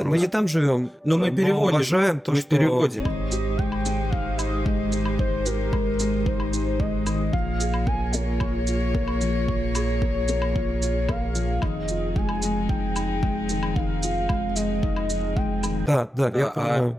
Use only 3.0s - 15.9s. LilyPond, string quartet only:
\new Staff \with { instrumentName = "String quartet" } { \time 4/4 \key f \minor \tempo 4 = 112 <aes ees' g' c''>1~ | <aes ees' g' c''>1 | <bes f' aes' des''>1~ | <bes f' aes' des''>1 |
<f c' ees'>1~ | <f c' ees'>1 | }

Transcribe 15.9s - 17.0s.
Да, да, я а понимаю.